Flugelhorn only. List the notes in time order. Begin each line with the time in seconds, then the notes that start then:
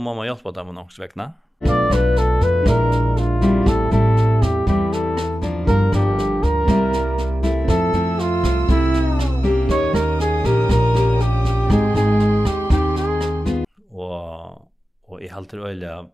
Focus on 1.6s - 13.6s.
1.68 D5
1.93 B4
2.18 A4
2.43 B4
2.68 A#4
3.18 F4
3.68 A4
3.93 A4
4.42 G4
4.68 G4
4.93 A4
5.68 A#4
5.94 G4
6.43 A#4
7.69 A4
8.19 F4
8.70 E4
9.70 C#5
9.94 A#4
10.20 G#4
10.46 A#4
10.72 A#4
11.21 G4
11.72 G#4
11.96 G#4
12.46 G4
12.72 G4
12.97 G#4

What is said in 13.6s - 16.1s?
Og, og jeg halter øyla